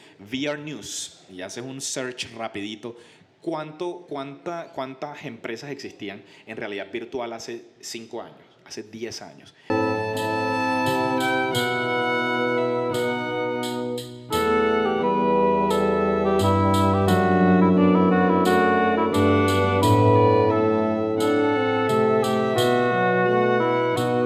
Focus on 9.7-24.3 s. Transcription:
Already playing: bassoon A2, harp A2 A3 C4 E4 E5, trombone C4, cor anglais E4, violin A5
10.14 harp C4 E4 E5, trombone C4, cor anglais E4, violin A5, tambourine
10.85 bassoon C3, harp C3, tambourine
11.20 violin G5, tambourine
11.51 bassoon B2, harp B2 B3 E4 B4, cor anglais E4, violin F#5
11.55 trombone B3, tambourine
12.58 violin E5
12.89 harp B3 D#4 B4, violin F#5
12.93 harp B2, bassoon B2, trombone B3, cor anglais D#4, tambourine
13.63 tambourine
13.98 tambourine
14.29 harp E2 B3 E4 G4, trombone A3, cor anglais A4, violin F#5, tambourine
14.33 bassoon E2
14.86 cor anglais G4
14.98 trombone G3, harp B3 E4 G4
15.02 cor anglais B4, violin E5
15.36 violin E5
15.70 cor anglais A4, tambourine
16.25 cor anglais G4
16.39 harp G2, bassoon G2, cor anglais E4, tambourine
16.74 tambourine
16.94 cor anglais G4
17.05 bassoon F#2, harp F#3 A3 D4 F#4, cor anglais F#4, tambourine
17.61 cor anglais E4
17.76 trombone B3, cor anglais D4, violin D5
17.95 cor anglais E4
18.11 cor anglais F#4
18.29 cor anglais E4
18.45 trombone A3, cor anglais F#4, violin D5, tambourine
18.97 cor anglais E4
19.10 bassoon G2, harp G2 A3 D4 F#4, trombone A3, cor anglais D4, violin F#5, tambourine
19.48 trombone B3, tambourine
19.80 harp A2 C4 E4, bassoon A2, cor anglais B4, violin E5, tambourine
20.15 violin D5
20.48 harp C4 E4, cor anglais A4, violin E5
20.53 trombone A3
21.16 harp C4 E4, violin F#5
21.20 trombone D4, cor anglais A4, tambourine
21.56 trombone C4
21.87 bassoon C3, harp C3, trombone A3, violin E5, tambourine
22.23 trombone A3, cor anglais G4, tambourine
22.53 harp B2 B3 E4, cor anglais F#4
22.57 bassoon B2, trombone B3, tambourine
22.92 trombone F#3
23.25 trombone A3, violin F#5
23.60 trombone B3, cor anglais E4
23.93 harp B2 B3 D#4 F#4, bassoon B2, cor anglais F#4, violin D#5
23.97 trombone B3, tambourine

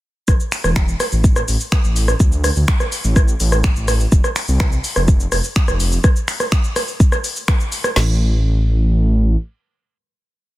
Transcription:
0.28 detuned saw bass A1, kick, cross-stick, shaker
0.40 shaker
0.52 finger snap, open hi-hat, shaker
0.64 detuned saw bass E1, cross-stick, shaker
0.76 finger snap, kick, shaker
0.88 shaker
1.00 cross-stick, open hi-hat, shaker
1.12 detuned saw bass A1, shaker
1.24 kick, shaker
1.36 cross-stick, shaker
1.48 detuned saw bass A1, open hi-hat, shaker
1.60 shaker
1.72 finger snap, kick, cross-stick, shaker
1.84 detuned saw bass A1, shaker
1.96 open hi-hat, shaker
2.08 cross-stick, shaker
2.20 detuned saw bass D2, kick, shaker
2.32 shaker
2.44 cross-stick, open hi-hat, shaker
2.56 detuned saw bass D2, shaker
2.68 finger snap, kick, shaker
2.80 cross-stick, shaker
2.92 open hi-hat, shaker
3.04 detuned saw bass A1, shaker
3.16 kick, cross-stick, shaker
3.28 shaker
3.40 detuned saw bass A1, open hi-hat, shaker
3.52 cross-stick, shaker
3.64 finger snap, kick, shaker
3.76 detuned saw bass A1, shaker
3.88 cross-stick, open hi-hat, shaker
4.00 shaker
4.12 detuned saw bass F1, kick, shaker
4.24 cross-stick, shaker
4.36 finger snap, open hi-hat, shaker
4.48 detuned saw bass C2, shaker
4.60 finger snap, kick, cross-stick, shaker
4.72 shaker
4.84 open hi-hat, shaker
4.96 detuned saw bass F1, cross-stick, shaker
5.08 kick, shaker
5.20 shaker
5.32 detuned saw bass F1, cross-stick, open hi-hat, shaker
5.44 shaker
5.56 finger snap, kick, shaker
5.68 detuned saw bass F1, cross-stick, shaker
5.80 open hi-hat, shaker
5.92 shaker
6.04 kick, cross-stick, shaker
6.16 shaker
6.28 finger snap, open hi-hat, shaker
6.40 cross-stick, shaker
6.52 finger snap, kick, shaker
6.64 shaker
6.76 cross-stick, open hi-hat, shaker
6.88 shaker
7.00 kick, shaker
7.12 cross-stick, shaker
7.24 open hi-hat, shaker
7.36 shaker
7.48 finger snap, kick, cross-stick, shaker
7.60 shaker
7.72 open hi-hat, shaker
7.84 cross-stick, shaker
7.96 detuned saw bass A1, snare, crash

